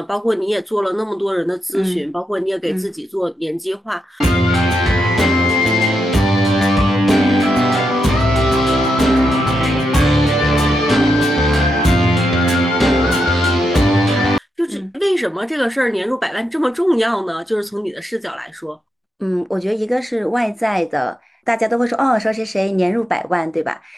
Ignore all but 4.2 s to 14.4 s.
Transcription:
4.20 4.67 F2 medium
4.20 5.82 F3 medium
4.20 9.91 G3 medium
4.20 6.12 C4 medium
4.20 6.12 F4 medium
4.20 6.10 A4 medium
4.20 4.54 F5 medium
4.20 kick loud
4.20 closed hi-hat medium
4.20 shaker loud
4.54 5.48 A4 medium
4.54 4.87 G5 loud
4.54 closed hi-hat medium
4.54 shaker soft
4.71 5.01 F2 medium
4.71 shaker medium
4.86 6.13 F4 medium
4.86 5.16 B5 medium
4.86 kick medium
4.86 closed hi-hat soft
5.18 5.48 F2 medium
5.18 5.80 C4 medium
5.18 5.86 C6 medium
5.18 snare loud
5.18 closed hi-hat medium
5.18 shaker medium
5.49 6.13 A4 medium
5.49 closed hi-hat medium
5.49 shaker soft
5.65 5.95 A2 medium
5.65 shaker medium
5.81 6.13 C4 medium
5.81 closed hi-hat medium
6.13 7.72 G2 medium
6.13 6.58 G2 loud
6.13 8.03 B3 medium
6.13 8.03 D4 medium
6.13 8.03 B4 medium
6.13 6.74 D5 medium
6.13 kick loud
6.13 closed hi-hat medium
6.13 shaker loud
6.45 7.40 G4 medium
6.45 closed hi-hat medium
6.45 shaker soft
6.61 6.90 G2 medium
6.61 shaker medium
6.77 8.04 D4 medium
6.77 kick medium
6.77 closed hi-hat medium
7.08 7.38 G2 medium
7.08 7.72 B3 medium
7.08 7.42 G5 loud
7.08 snare loud
7.08 closed hi-hat medium
7.08 shaker medium
7.40 8.04 G4 medium
7.40 7.74 E5 medium
7.40 closed hi-hat medium
7.40 shaker soft
7.56 7.86 B2 medium
7.56 shaker medium
7.72 8.04 B3 medium
7.72 7.83 F5 medium
7.72 closed hi-hat medium
8.04 8.48 C2 loud
8.04 9.63 C3 medium
8.04 9.93 E3 medium
8.04 9.93 C4 medium
8.04 9.93 G4 medium
8.04 kick loud
8.04 closed hi-hat medium
8.04 shaker medium
8.09 9.61 E5 medium
8.20 shaker soft
8.36 9.29 G4 medium
8.36 closed hi-hat medium
8.51 8.81 C2 medium
8.51 shaker medium
8.67 9.94 E4 medium
8.67 closed hi-hat medium
8.67 shaker soft
8.84 shaker soft
8.99 9.28 C2 medium
8.99 9.60 C4 medium
8.99 snare loud
8.99 closed hi-hat medium
8.99 shaker medium
9.16 shaker soft
9.30 9.94 G4 medium
9.30 closed hi-hat medium
9.46 9.76 A1 medium
9.46 shaker medium
9.61 9.94 C4 medium
9.61 closed hi-hat medium
9.79 shaker soft
9.93 10.24 D2 medium
9.93 11.53 D3 medium
9.93 11.82 F3 medium
9.93 11.82 A3 medium
9.93 11.82 D4 medium
9.93 13.70 A4 medium
9.93 10.85 D5 medium
9.93 kick loud
9.93 crash loud
9.93 shaker medium
10.26 10.87 D4 medium
10.26 closed hi-hat medium
10.42 10.71 D2 medium
10.57 11.20 A4 medium
10.57 closed hi-hat medium
10.57 shaker medium
10.89 11.19 A1 medium
10.89 11.84 D4 medium
10.89 11.81 G5 medium
10.89 snare loud
10.89 closed hi-hat medium
11.21 11.85 A4 medium
11.21 closed hi-hat medium
11.21 shaker medium
11.38 11.67 D2 medium
11.52 11.84 F4 medium
11.52 closed hi-hat medium
11.52 shaker soft
11.84 12.14 F2 loud
11.84 13.43 F3 medium
11.84 13.73 G3 medium
11.84 13.72 C4 medium
11.84 13.72 F4 medium
11.84 12.80 F5 loud
11.84 kick loud
11.84 closed hi-hat medium
11.84 shaker medium
12.15 12.79 C4 medium
12.15 closed hi-hat medium
12.33 12.62 F2 medium
12.48 13.11 A4 medium
12.48 closed hi-hat medium
12.48 shaker medium
12.80 13.09 C2 medium
12.80 13.75 C4 medium
12.80 13.48 F5 medium
12.80 snare loud
12.80 closed hi-hat medium
13.12 13.75 A4 medium
13.12 closed hi-hat medium
13.12 shaker medium
13.27 13.57 F2 medium
13.44 13.75 F4 medium
13.44 closed hi-hat medium
13.44 shaker soft
13.74 14.04 G2 medium
13.74 14.38 G2 medium
13.74 14.38 G3 medium
13.74 14.38 B3 medium
13.74 14.38 D4 medium
13.74 14.38 B4 medium
13.74 14.34 D5 medium
13.74 kick loud
13.74 closed hi-hat loud
13.74 shaker medium
14.07 14.38 B3 medium
14.07 closed hi-hat medium
14.24 14.38 G2 medium

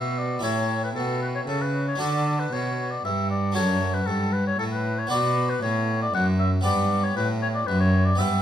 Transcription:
0.00 0.40 B2 medium
0.00 0.42 B2 medium
0.00 0.37 B3 soft
0.00 0.38 G4 soft
0.00 0.39 B4 soft
0.00 0.20 E5 medium
0.18 0.43 D5 medium
0.39 0.95 A2 medium
0.39 1.93 E4 soft
0.39 1.94 G4 soft
0.39 1.95 A4 soft
0.44 0.92 A2 medium
0.44 0.82 C#5 medium
0.84 0.90 B4 medium
0.95 1.46 B2 medium
0.95 1.44 B2 medium
0.95 1.21 A4 medium
1.22 1.28 B4 medium
1.35 1.41 C#5 medium
1.47 1.96 C#3 medium
1.47 1.99 C#3 medium
1.47 1.63 A4 medium
1.62 1.87 B4 medium
1.88 2.02 C#5 medium
1.95 3.50 D4 soft
1.95 3.50 F#4 soft
1.95 3.51 A4 soft
2.00 2.48 D3 medium
2.00 2.51 D3 medium
2.00 2.41 D5 medium
2.40 2.54 B4 medium
2.53 3.04 B2 medium
2.53 3.01 B2 medium
2.53 2.93 C#5 medium
2.91 3.04 D5 medium
3.05 3.57 G2 medium
3.05 3.52 G2 medium
3.05 3.30 E5 medium
3.30 3.55 D5 medium
3.52 4.07 F#2 medium
3.52 5.05 D4 medium
3.52 5.06 F#4 medium
3.52 5.07 A4 medium
3.52 3.95 C#5 medium
3.57 4.04 F#2 medium
3.94 4.08 B4 medium
4.06 4.58 G2 medium
4.06 4.55 G2 medium
4.06 4.34 A4 medium
4.33 4.46 B4 medium
4.47 4.58 C#5 medium
4.59 5.10 A2 medium
4.59 5.07 A2 medium
4.59 4.65 A4 medium
4.72 5.00 B4 medium
4.99 5.10 C#5 medium
5.07 6.59 B3 medium
5.07 6.60 F#4 medium
5.07 6.60 B4 medium
5.07 5.51 D5 loud
5.11 5.62 B2 medium
5.11 5.59 B2 medium
5.50 5.62 B4 medium
5.62 6.10 A2 medium
5.62 6.13 A2 medium
5.62 6.00 C#5 medium
6.02 6.14 D5 loud
6.13 6.64 F#2 medium
6.13 6.61 F#2 medium
6.13 6.26 F#5 loud
6.39 6.51 E5 medium
6.61 8.13 B3 medium
6.61 8.14 G4 medium
6.61 8.14 B4 medium
6.61 7.05 D5 loud
6.65 7.15 G2 medium
6.65 7.13 G2 medium
7.04 7.16 C#5 medium
7.16 7.67 A2 medium
7.16 7.64 A2 medium
7.16 7.28 B4 medium
7.42 7.48 C#5 medium
7.55 7.68 D5 medium
7.67 8.18 F#2 medium
7.67 8.15 F#2 medium
7.67 7.80 B4 loud
7.80 8.07 C#5 medium
8.06 8.20 D5 medium
8.15 8.41 B3 medium
8.15 8.41 G4 medium
8.15 8.41 B4 medium
8.15 8.41 E5 loud
8.20 8.41 G2 medium

